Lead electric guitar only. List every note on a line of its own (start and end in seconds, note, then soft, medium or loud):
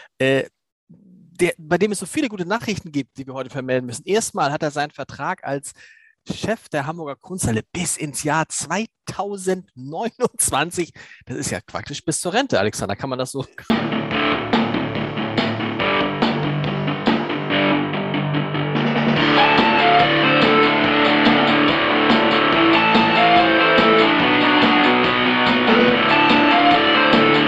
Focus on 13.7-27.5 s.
19.38 19.78 A5 loud
19.80 20.00 F5 medium
20.01 20.21 D5 medium
20.22 20.42 C5 medium
20.43 20.63 A4 medium
20.63 21.45 D4 loud
22.75 23.15 A5 medium
23.17 23.36 F5 loud
23.39 23.58 C5 loud
23.60 23.79 C5 medium
23.81 24.00 A4 medium
24.01 24.81 D4 loud
25.70 25.88 B4 loud
26.11 26.51 A5 loud
26.52 26.72 F5 loud
26.74 26.93 D5 medium
26.95 27.14 C5 medium
27.16 27.35 A4 medium
27.35 27.48 D4 medium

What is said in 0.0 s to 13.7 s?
Äh, der, bei dem es so viele gute Nachrichten gibt, die wir heute vermelden müssen. Erstmal hat er seinen Vertrag als Chef der Hamburger Kunsthalle bis ins Jahr 2029. Das ist ja praktisch bis zur Rente, Alexander. Kann man das so?